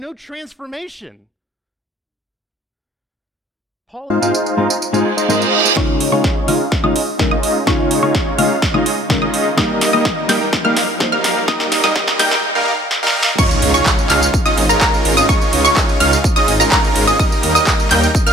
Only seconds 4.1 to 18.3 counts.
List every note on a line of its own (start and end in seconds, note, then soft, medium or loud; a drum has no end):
4.21 4.30 G#2 medium
4.21 4.31 G#3 medium
4.21 4.55 G#3 medium
4.21 4.31 C4 medium
4.21 4.55 D#4 medium
4.21 4.31 D#4 medium
4.21 4.55 F4 medium
4.21 4.31 F4 loud
4.21 4.55 C5 medium
4.21 4.55 F5 medium
4.21 tambourine medium
4.34 tambourine medium
4.46 tambourine soft
4.57 4.66 G#2 medium
4.57 4.66 G#3 medium
4.57 4.74 G#3 medium
4.57 4.67 C4 medium
4.57 4.74 D#4 medium
4.57 4.67 D#4 medium
4.57 4.74 F4 medium
4.57 4.67 F4 medium
4.57 4.74 C5 medium
4.57 4.74 A#5 medium
4.70 tambourine medium
4.81 tambourine medium
4.81 reverse cymbal medium
4.93 5.02 G#2 medium
4.93 5.02 G#3 medium
4.93 5.10 G#3 medium
4.93 5.02 C4 medium
4.93 5.10 D#4 medium
4.93 5.02 D#4 medium
4.93 5.10 F4 medium
4.93 5.03 F4 loud
4.93 5.10 C5 medium
4.93 5.10 G#5 loud
4.93 tambourine soft
5.17 5.27 G#3 medium
5.17 5.27 D#4 medium
5.17 5.27 F4 medium
5.17 5.27 C5 medium
5.17 5.27 D#5 medium
5.17 tambourine medium
5.28 5.43 G#2 medium
5.28 5.43 G#3 medium
5.28 5.62 G#3 loud
5.28 5.43 C4 medium
5.28 5.62 D#4 medium
5.28 5.43 D#4 medium
5.28 5.62 F4 medium
5.28 5.44 A#4 medium
5.28 5.62 C5 medium
5.28 5.62 D#5 loud
5.28 tambourine medium
5.42 tambourine soft
5.65 5.74 G#3 medium
5.65 5.74 D#4 medium
5.65 5.74 F4 medium
5.65 5.74 C5 medium
5.65 5.74 G#5 medium
5.65 tambourine medium
5.76 6.09 C#3 medium
5.76 6.09 G#3 medium
5.76 6.09 C#4 medium
5.76 6.09 D#4 medium
5.76 6.10 D#4 medium
5.76 6.09 F4 medium
5.76 6.10 F4 medium
5.76 6.09 C#5 medium
5.76 6.09 C#6 medium
5.76 kick loud
5.76 snare soft
5.76 riser medium
6.00 open hi-hat loud
6.12 6.21 C#3 medium
6.12 6.21 G#3 medium
6.12 6.45 G#3 medium
6.12 6.45 C#4 medium
6.12 6.21 C#4 medium
6.12 6.45 D#4 medium
6.12 6.21 D#4 medium
6.12 6.45 F4 medium
6.12 6.22 F4 loud
6.12 6.45 C#5 loud
6.12 6.45 C#6 medium
6.24 kick loud
6.24 snare soft
6.47 6.57 C#3 medium
6.47 6.57 G#3 medium
6.47 6.64 G#3 medium
6.47 6.64 C#4 medium
6.47 6.57 C#4 medium
6.47 6.64 D#4 medium
6.47 6.57 D#4 medium
6.47 6.64 F4 medium
6.47 6.57 F4 medium
6.47 6.64 F5 loud
6.47 6.64 F6 medium
6.47 open hi-hat loud
6.72 kick loud
6.72 snare soft
6.83 6.92 C#3 medium
6.83 6.93 G#3 medium
6.83 7.00 G#3 loud
6.83 7.00 C#4 medium
6.83 6.93 C#4 medium
6.83 7.00 D#4 medium
6.83 6.93 D#4 medium
6.83 7.00 F4 medium
6.83 6.93 F4 loud
6.83 7.00 D#5 loud
6.83 7.00 D#6 loud
6.96 open hi-hat loud
7.19 7.33 C#3 medium
7.19 7.34 G#3 medium
7.19 7.34 C#4 medium
7.19 7.34 D#4 medium
7.19 7.34 A#4 medium
7.19 kick loud
7.19 snare medium
7.31 7.57 G#3 medium
7.31 7.57 C#4 medium
7.31 7.57 D#4 medium
7.31 7.57 F4 medium
7.31 7.57 D#5 medium
7.31 7.57 D#6 loud
7.43 open hi-hat loud
7.66 8.00 C#3 medium
7.66 8.00 G#3 medium
7.66 8.00 C#4 medium
7.66 8.00 D#4 medium
7.66 8.00 F4 medium
7.66 8.00 C#5 loud
7.66 8.00 C#6 loud
7.66 kick loud
7.66 snare medium
7.91 open hi-hat loud
8.02 8.11 C#3 medium
8.02 8.12 G#3 medium
8.02 8.36 G#3 medium
8.02 8.36 C#4 medium
8.02 8.12 C#4 medium
8.02 8.36 D#4 medium
8.02 8.12 D#4 medium
8.02 8.36 F4 medium
8.02 8.12 F4 loud
8.02 8.36 C#5 loud
8.02 8.36 C#6 medium
8.15 kick loud
8.15 snare medium
8.38 8.47 C#3 medium
8.38 8.47 G#3 medium
8.38 8.55 G#3 medium
8.38 8.55 C#4 medium
8.38 8.47 C#4 medium
8.38 8.55 D#4 medium
8.38 8.48 D#4 medium
8.38 8.55 F4 medium
8.38 8.48 F4 medium
8.38 8.55 F5 medium
8.38 8.55 F6 medium
8.38 open hi-hat loud
8.62 kick loud
8.62 snare medium
8.73 8.83 C#3 medium
8.73 8.83 G#3 medium
8.73 8.90 G#3 medium
8.73 8.91 C#4 medium
8.73 8.83 C#4 medium
8.73 8.91 D#4 medium
8.73 8.83 D#4 medium
8.73 8.90 F4 medium
8.73 8.83 F4 loud
8.73 8.90 D#5 loud
8.73 8.90 D#6 loud
8.86 open hi-hat loud
9.09 9.24 C#3 medium
9.09 9.24 G#3 medium
9.09 9.24 C#4 medium
9.09 9.24 D#4 medium
9.09 9.25 A#4 medium
9.09 kick loud
9.09 snare medium
9.22 9.48 G#3 medium
9.22 9.48 C#4 medium
9.22 9.48 D#4 medium
9.22 9.48 F4 medium
9.22 9.48 D#5 loud
9.22 9.48 D#6 loud
9.34 open hi-hat loud
9.57 9.90 G3 medium
9.57 9.90 A#3 medium
9.57 9.90 D#4 medium
9.57 9.91 G4 medium
9.57 9.90 A#4 medium
9.57 9.90 D#5 loud
9.57 9.90 D#6 medium
9.57 kick loud
9.57 snare medium
9.81 snare medium
9.81 open hi-hat loud
9.93 10.02 G3 medium
9.93 10.26 G3 medium
9.93 10.02 A#3 medium
9.93 10.26 A#3 medium
9.93 10.26 D#4 medium
9.93 10.02 D#4 medium
9.93 10.02 G4 loud
9.93 10.26 A#4 medium
9.93 10.26 D#5 loud
9.93 10.26 D#6 loud
10.05 kick loud
10.05 snare medium
10.28 10.38 G3 medium
10.28 10.45 G3 medium
10.28 10.45 A#3 medium
10.28 10.38 A#3 medium
10.28 10.45 D#4 medium
10.28 10.38 D#4 medium
10.28 10.38 G4 medium
10.28 10.45 A#4 medium
10.28 10.45 G5 loud
10.28 10.45 G6 medium
10.28 snare medium
10.28 open hi-hat loud
10.53 kick loud
10.53 snare medium
10.64 10.73 G3 loud
10.64 10.81 G3 loud
10.64 10.74 A#3 medium
10.64 10.81 A#3 medium
10.64 10.81 D#4 medium
10.64 10.74 D#4 medium
10.64 10.74 G4 loud
10.64 10.81 A#4 medium
10.64 10.81 F5 loud
10.64 10.81 F6 loud
10.77 snare medium
10.77 open hi-hat loud
11.00 11.14 G3 medium
11.00 11.15 A#3 medium
11.00 11.15 D#4 medium
11.00 11.15 C5 medium
11.00 kick loud
11.00 snare medium
11.12 11.38 G3 medium
11.12 11.38 A#3 medium
11.12 11.38 D#4 medium
11.12 11.38 A#4 medium
11.12 11.38 F5 loud
11.12 11.38 F6 loud
11.24 snare medium
11.24 open hi-hat loud
11.47 11.81 G3 medium
11.47 11.81 A#3 medium
11.47 11.81 D#4 medium
11.47 11.81 G4 loud
11.47 11.81 A#4 medium
11.47 11.81 D#5 loud
11.47 11.81 D#6 medium
11.47 kick loud
11.47 snare medium
11.60 snare medium
11.72 snare loud
11.72 open hi-hat loud
11.83 11.92 G3 loud
11.83 12.17 G3 medium
11.83 11.93 A#3 medium
11.83 12.17 A#3 medium
11.83 12.17 D#4 medium
11.83 11.93 D#4 medium
11.83 11.93 G4 loud
11.83 12.17 A#4 medium
11.83 12.17 D#5 loud
11.83 12.17 D#6 loud
11.83 snare medium
11.96 kick loud
11.96 snare medium
12.08 snare medium
12.19 12.28 G3 medium
12.19 12.36 G3 medium
12.19 12.28 A#3 medium
12.19 12.36 A#3 medium
12.19 12.36 D#4 medium
12.19 12.28 D#4 medium
12.19 12.29 G4 medium
12.19 12.36 A#4 medium
12.19 12.36 G5 loud
12.19 12.36 G6 loud
12.19 snare loud
12.19 open hi-hat loud
12.31 snare medium
12.55 12.71 G3 loud
12.55 12.71 A#3 loud
12.55 12.71 D#4 medium
12.55 12.71 A#4 medium
12.55 12.71 F5 loud
12.91 snare medium
13.03 13.29 G3 loud
13.03 13.29 A#3 medium
13.03 13.29 D#4 medium
13.03 13.29 A#4 medium
13.03 13.29 F5 loud
13.03 snare medium
13.23 snare loud
13.38 13.71 G#3 medium
13.38 13.71 C#4 medium
13.38 13.71 D#4 medium
13.38 13.71 F4 medium
13.38 13.71 C#5 loud
13.38 13.71 C#6 loud
13.38 kick loud
13.38 tambourine medium
13.38 crash loud
13.38 impact medium
13.51 tambourine soft
13.62 13.78 C#2 loud
13.62 open hi-hat loud
13.74 14.07 G#3 medium
13.74 14.07 C#4 medium
13.74 14.07 D#4 medium
13.74 14.07 F4 medium
13.74 14.07 C#5 loud
13.74 14.07 C#6 loud
13.74 tambourine medium
13.86 kick loud
13.86 clap loud
13.86 tambourine medium
13.99 tambourine soft
14.10 14.25 C#2 medium
14.10 14.26 G#3 medium
14.10 14.26 C#4 medium
14.10 14.26 D#4 medium
14.10 14.26 F4 medium
14.10 14.26 F5 loud
14.10 14.26 F6 loud
14.10 clap medium
14.10 open hi-hat loud
14.23 tambourine medium
14.34 kick loud
14.34 tambourine medium
14.46 14.62 G#3 loud
14.46 14.62 C#4 loud
14.46 14.62 D#4 medium
14.46 14.62 F4 medium
14.46 14.62 D#5 loud
14.46 14.62 D#6 loud
14.46 tambourine soft
14.57 14.73 G#1 medium
14.57 open hi-hat loud
14.69 14.80 G#3 medium
14.69 14.80 C#4 medium
14.69 14.80 D#4 medium
14.69 14.80 F4 medium
14.69 14.80 A#4 medium
14.69 14.80 A#5 medium
14.69 tambourine medium
14.81 15.14 G#3 loud
14.81 15.14 C#4 medium
14.81 15.14 D#4 loud
14.81 15.14 F4 medium
14.81 15.14 A#4 loud
14.81 15.14 A#5 loud
14.81 kick loud
14.81 clap loud
14.81 tambourine medium
14.94 tambourine soft
15.05 15.21 G#1 medium
15.05 open hi-hat loud
15.17 15.26 G#3 medium
15.17 15.26 C#4 medium
15.17 15.26 D#4 medium
15.17 15.26 F4 medium
15.17 15.26 D#5 loud
15.17 15.26 D#6 loud
15.17 tambourine medium
15.29 15.62 G#3 medium
15.29 15.62 C#4 medium
15.29 15.62 D#4 medium
15.29 15.62 F4 medium
15.29 15.62 C#5 loud
15.29 15.62 C#6 medium
15.29 kick loud
15.29 tambourine medium
15.42 tambourine soft
15.53 15.68 C#2 loud
15.53 open hi-hat loud
15.65 15.98 G#3 medium
15.65 15.98 C#4 medium
15.65 15.98 D#4 medium
15.65 15.98 F4 medium
15.65 15.98 C#5 loud
15.65 15.98 C#6 loud
15.65 tambourine medium
15.77 kick loud
15.77 clap loud
15.77 tambourine medium
15.89 tambourine soft
16.00 16.16 C#2 medium
16.00 16.17 G#3 medium
16.00 16.17 C#4 medium
16.00 16.17 D#4 medium
16.00 16.17 F4 medium
16.00 16.17 F5 loud
16.00 16.17 F6 loud
16.00 open hi-hat loud
16.13 tambourine medium
16.24 kick loud
16.24 tambourine medium
16.36 16.52 G#3 loud
16.36 16.52 C#4 medium
16.36 16.52 D#4 medium
16.36 16.52 F4 medium
16.36 16.52 D#5 loud
16.36 16.52 D#6 loud
16.36 tambourine soft
16.48 16.64 G#1 medium
16.48 open hi-hat loud
16.60 16.70 G#3 medium
16.60 16.70 C#4 medium
16.60 16.70 D#4 medium
16.60 16.70 F4 medium
16.60 16.70 A#4 medium
16.60 16.70 A#5 medium
16.60 tambourine medium
16.72 17.05 G#3 loud
16.72 17.05 C#4 medium
16.72 17.05 D#4 medium
16.72 17.05 F4 medium
16.72 17.05 A#4 loud
16.72 17.05 A#5 loud
16.72 kick loud
16.72 clap loud
16.72 tambourine medium
16.84 tambourine soft
16.96 17.11 G#1 medium
16.96 open hi-hat loud
17.07 17.17 G#3 medium
17.07 17.17 C#4 medium
17.07 17.17 D#4 medium
17.07 17.17 F4 medium
17.07 17.17 D#5 loud
17.07 17.17 D#6 loud
17.07 tambourine medium
17.19 17.52 G3 medium
17.19 17.52 A#3 medium
17.19 17.52 D#4 medium
17.19 17.52 A#4 medium
17.19 17.52 D#5 loud
17.19 17.52 D#6 loud
17.19 kick loud
17.19 tambourine medium
17.32 tambourine soft
17.43 17.59 D#2 loud
17.43 open hi-hat loud
17.55 17.88 G3 medium
17.55 17.88 A#3 medium
17.55 17.88 D#4 medium
17.55 17.88 A#4 medium
17.55 17.88 D#5 loud
17.55 17.88 D#6 loud
17.55 tambourine medium
17.67 kick loud
17.67 clap loud
17.67 tambourine medium
17.80 tambourine soft
17.91 18.06 D#2 medium
17.91 18.07 G3 medium
17.91 18.07 A#3 medium
17.91 18.07 D#4 medium
17.91 18.07 A#4 medium
17.91 18.07 G5 loud
17.91 18.07 G6 loud
17.91 clap medium
17.91 open hi-hat loud
18.04 tambourine medium
18.15 kick loud
18.15 tambourine medium
18.27 18.32 G3 loud
18.27 18.32 A#3 medium
18.27 18.32 D#4 medium
18.27 18.32 A#4 medium
18.27 18.32 F5 loud
18.27 18.32 F6 loud
18.27 tambourine soft